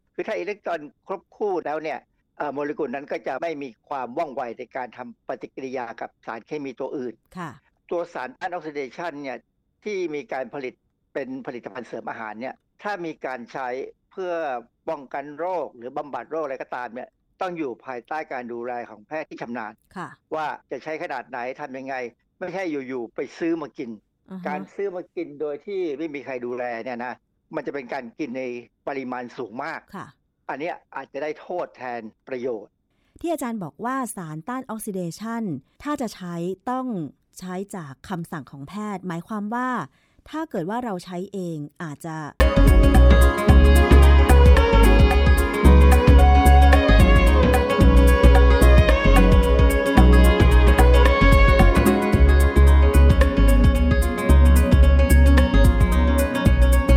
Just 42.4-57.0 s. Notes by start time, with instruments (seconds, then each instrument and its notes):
Already playing: synth stab F#3 G#3 C#4 D#4, kora G#3 D#4 F4 G#4 B4, ambient pad G#4 D#5 B5 D#6
42.40 kora C#4, cross-stick, shaker
42.56 fm bass F#1, kora C#4
42.65 synth stab G#3 C#4 D#4 F#4, kora C#5, kick, shaker
42.83 kora C#4, kick, shaker
42.94 fm bass B1, kora C#4, low woodblock, shaker
43.10 kora G#4, frame drum
43.21 kora F4, shaker
43.37 kora G#3, shaker
43.47 fm bass C#2, synth stab G#3 B3 D#4, kora C#4, kamancheh G#4, ambient pad G#4 C#6, kick, low woodblock, shaker
43.51 synth stab F#3
43.64 kora G#4, shaker
43.75 kora F4, shaker
43.91 fm bass C#2, kora G#3, frame drum, shaker
44.02 kora D#4, shaker
44.19 kora C#4
44.29 fm bass C#2, kora B4, kamancheh B4, low woodblock, shaker
44.46 kora C#4, kick, shaker
44.56 kora C#4, kamancheh A#4, cross-stick, shaker
44.73 fm bass G#1, kora C#4
44.81 synth stab G#3 B3 D#4, kamancheh G#4, kora C#5, shaker
44.86 synth stab F#4
44.99 kora C#4, kick, shaker
45.10 fm bass C#2, kora C#4, low woodblock, shaker
45.26 kora G#4, kick
45.37 kora F4, shaker
45.53 kora G#3, shaker
45.63 fm bass C#2, synth stab F#3 G#3 B3 D#4, kora D#4, kamancheh B4, shaker
45.81 kora C#4, shaker
45.92 kora B4, low woodblock, shaker
46.07 fm bass C#2, kora C#4, kick, frame drum, shaker
46.18 kora C#4, kamancheh F#5, shaker
46.35 kora C#4
46.45 fm bass C#2, kora C#5, shaker
46.62 kora C#4, shaker
46.73 kora C#4, kamancheh D#5, cross-stick, low woodblock, shaker
46.88 fm bass G#1, kora G#4
46.98 synth stab F#3 G#3 B3 D#4, kora F4, kamancheh C#5, kick, shaker
47.16 kora G#3, kick, shaker
47.27 fm bass C#2, kora D#4, kamancheh B4, shaker
47.43 kora C#4, frame drum
47.54 kora B4, low woodblock, shaker
47.70 kora C#4, shaker
47.78 fm bass B1, synth stab G#3 C#4 D#4, kora C#4, kamancheh B4, ambient pad D#5 B5, kick, shaker
47.82 synth stab F#3
47.97 kora C#4, shaker
48.08 kora C#5, shaker
48.23 fm bass B1, kora C#4, frame drum, shaker
48.35 kora C#4, low woodblock, shaker
48.50 kora G#4
48.61 fm bass B1, kora F4, kamancheh D#5, shaker
48.77 kora G#3, kick, shaker
48.88 kora D#4, kamancheh C#5, cross-stick, shaker
49.04 fm bass F#1, kora C#4
49.13 synth stab F#3 G#3 C#4 D#4, kora B4, low woodblock, shaker
49.18 kamancheh B4
49.32 kora C#4, kick, shaker
49.43 fm bass B1, kora C#4, shaker
49.59 kora C#4, kick
49.69 kora C#5, shaker
49.86 kora C#4, shaker
49.95 fm bass B1, synth stab G#3 C#4 D#4, kora C#4, kamancheh G#4, low woodblock, shaker
49.99 synth stab F#3
50.12 kora G#4, shaker
50.24 kora F4, shaker
50.40 fm bass B1, kora G#3, kick, frame drum, shaker
50.51 kora D#4, shaker
50.67 kora C#4, frame drum, shaker
50.78 fm bass B1, kora B4, kamancheh B4, low woodblock, shaker
50.94 kora C#4, shaker
51.05 kora C#4, kamancheh C#5, cross-stick, shaker
51.21 fm bass F#1, kora C#4
51.32 kora C#5, kick, shaker
51.48 kora F#4, kick, shaker
51.59 fm bass F#1, kora F4, low woodblock, shaker
51.75 kora B4, frame drum, shaker
51.85 synth stab G#3 C#4 D#4 F#4, kora G#4, shaker
52.02 kora B4, shaker
52.13 fm bass C#2, ambient pad F#3 B3 G#4 C#5, kora C#4, kick, shaker
52.29 kora G#4, shaker
52.40 kora F4, shaker
52.56 fm bass C#2, kora G#3, shaker
52.67 kora D#4, shaker
52.82 kora C#4
52.94 fm bass C#2, kora B4, shaker
53.10 kora C#4, kick, shaker
53.21 kora C#4, cross-stick, shaker
53.37 fm bass G#1, kora C#4
53.48 kora C#5, shaker
53.64 kora C#4, kick, shaker
53.75 fm bass C#2, kora C#4, shaker
53.91 kora G#4, kick
54.02 kora F4, shaker
54.18 kora G#3, shaker
54.29 fm bass C#2, kora D#4, ambient pad A#5, shaker
54.45 kora C#4, shaker
54.56 kora B4, shaker
54.71 fm bass C#2, kora C#4, kick, shaker
54.83 kora C#4, shaker
54.99 kora C#4
55.10 fm bass C#2, kora C#5, shaker
55.26 kora C#4, shaker
55.37 kora C#4, cross-stick, shaker
55.53 fm bass G#1, kora G#4
55.64 kora F4, kick, shaker
55.80 kora G#3, kick, shaker
55.92 fm bass C#2, kora D#4, shaker
56.07 kora C#4
56.19 kora B4, shaker
56.35 kora C#4, shaker
56.45 fm bass B1, ambient pad B3 D#4 G#4, kora C#4, kick, shaker
56.62 kora C#4, shaker
56.73 kora C#5, shaker
56.89 fm bass B1, kora C#4, shaker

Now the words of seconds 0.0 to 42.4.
คือถ้าอิเล็กตรอนครบคู่แล้วเนี่ยโมเลกุลนั้นก็จะไม่มีความว่องไวในการทำปฏิกิริยากับสารเคมีตัวอื่นค่ะตัวสารต้านออกซิเดชันเนี่ยที่มีการผลิตเป็นผลิตภัณฑ์เสริมอาหารเนี่ยถ้ามีการใช้เพื่อป้องกันโรคหรือบำบัดโรคอะไรก็ตามเนี่ยต้องอยู่ภายใต้การดูแลของแพทย์ที่ชำนาญค่ะว่าจะใช้ขนาดไหนทำยังไงไม่ใช่อยู่ๆไปซื้อมากินอือฮะการซื้อมากินโดยที่ไม่มีใครดูแลเนี่ยนะมันจะเป็นการกินในปริมาณสูงมากค่ะอันเนี้ยอาจจะได้โทษแทนประโยชน์ที่อาจารย์บอกว่าสารต้านออกซิเดชันถ้าจะใช้ต้องใช้จากคำสั่งของแพทย์ หมายความว่าถ้าเกิดว่าเราใช้เองอาจจะ